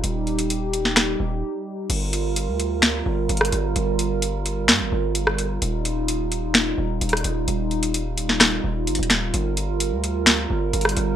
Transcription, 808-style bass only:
X:1
M:4/4
L:1/16
Q:1/4=129
K:Gm
V:1 name="808-style bass" clef=bass
E,,,8- E,,,2 E,,,2 z4 | G,,,4- G,,, D,,4- D,, G,,,2 G,,,2 G,,,2 | G,,,8 G,, G,,, G,,,6 | E,,,8- E,,,2 E,,,2 E,,,2 E,,,2 |
E,,,8- E,,,2 E,,,2 G,,, E,,,3 | G,,,4- G,,, D,,4- D,, G,,,2 G,,,2 G,,,2 |]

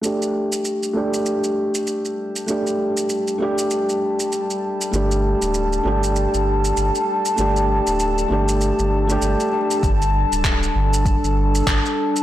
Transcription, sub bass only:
X:1
M:4/4
L:1/16
Q:"Swing 16ths" 1/4=98
K:Cmix
V:1 name="Sub bass" clef=bass
z16 | z16 | G,,,3 D,,,3 G,,,3 G,,,3 G,,, z3 | G,,,3 D,,,3 G,,,3 G,,,3 G,,, z3 |
G,,,3 D,,,3 G,,,3 G,,,3 G,,, z3 |]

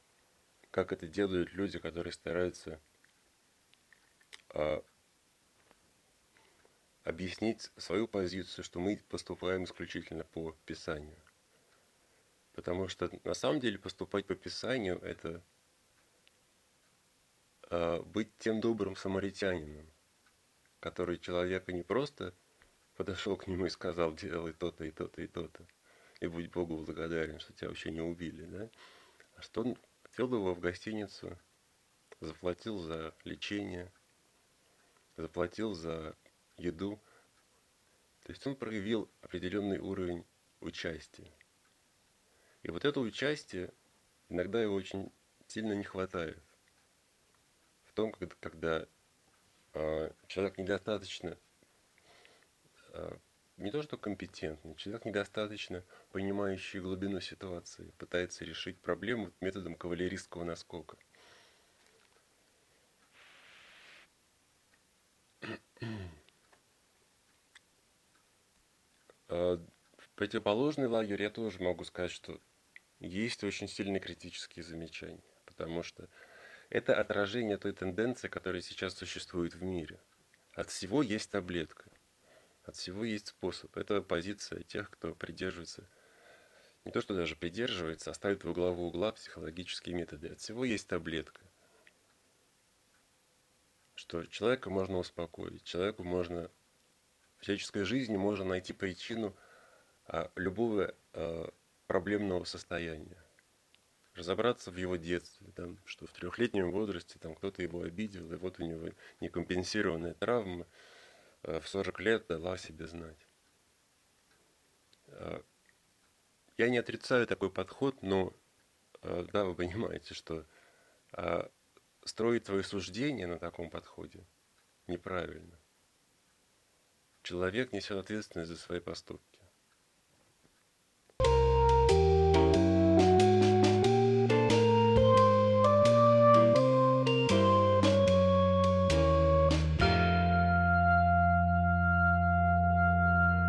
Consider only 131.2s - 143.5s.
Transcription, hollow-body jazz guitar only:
X:1
M:4/4
L:1/8
Q:"Swing" 1/4=83
K:Fmix
V:1 name="Hollow-body jazz guitar"
z3 [_D=EB]3 z2 | z [B,DAc] z4 z [G,B,=E] | z2 [G,B,=E] z3 [_F,B,_D] z | [F,A,EG]8 |]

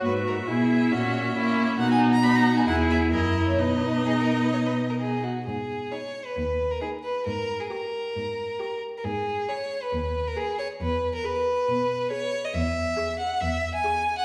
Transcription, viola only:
X:1
M:4/4
L:1/8
Q:1/4=136
K:B
V:1 name="Viola"
F2 E2 C2 C2 | D2 D2 E2 E2 | D6- D z | [K:G#m] z2 D2 z2 D2 |
z2 =G2 z2 G2 | z2 G2 z2 G2 | z2 G2 z2 G2 | [K:C#dor] z2 G2 z2 G2 |]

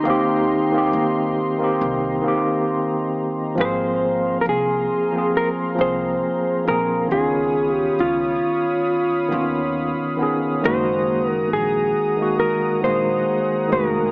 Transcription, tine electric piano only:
X:1
M:4/4
L:1/16
Q:"Swing 16ths" 1/4=68
K:Ablyd
V:1 name="Tine electric piano"
[E,B,CG]3 [E,B,CG]4 [E,B,CG]3 [E,B,CG]4- [E,B,CG] z | [F,B,CA]6 z [F,B,CA]3 [F,B,CA]4 [F,B,CA]2 | [E,_C_DF]6- [E,CDF] z3 [E,CDF]4 [E,CDA]2 | [E,A,B,_G]6 z [E,A,B,G]3 [E,A,B,A]4 [E,A,B,G]2 |]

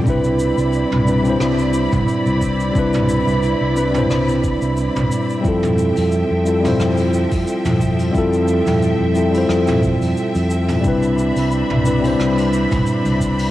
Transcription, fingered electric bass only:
X:1
M:4/4
L:1/16
Q:"Swing 16ths" 1/4=89
K:Flyd
V:1 name="Fingered electric bass" clef=bass
C,,3 C,,2 C,,3 C,,3 C,, z C,,3 | C,,3 C,,2 C,,3 C,,3 C,,2 C,, z2 | F,,3 F,,2 F,,3 F,,3 F,, z F,,3 | F,,3 F,,2 F,,3 F,,3 F,, z F,,3 |
C,,3 C,,2 C,,3 C,,3 C,, z C,,3 |]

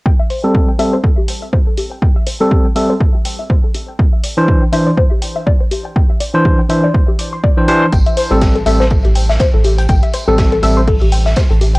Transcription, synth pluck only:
X:1
M:4/4
L:1/16
Q:"Swing 16ths" 1/4=122
K:Am
V:1 name="Synth pluck"
g e c A G g e c A G g e c A G g | g e c A G g e c A G g e c A G g | g e d c G g e d c G g e d c G g | g e d c G g e d c G d' c' d g G c' |
g e c A G A e c A G g e c A G g | g e c A G A e c A G g e c A G g |]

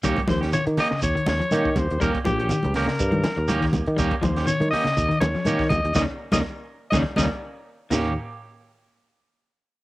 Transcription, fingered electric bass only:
X:1
M:4/4
L:1/16
Q:"Swing 16ths" 1/4=122
K:Ebmix
V:1 name="Fingered electric bass" clef=bass
E,, z E,,2 z E, z2 E,, z E,, z E,2 E,, E,, | E,, z B,,,2 z D,,2 z G,,2 z E,,4 E, | E,, z E,,2 z E, z2 E,, z E,, z E,2 E,, E,, | E,, z2 E,, z4 E,, z E,, z4 z |
E,,2 z12 z2 |]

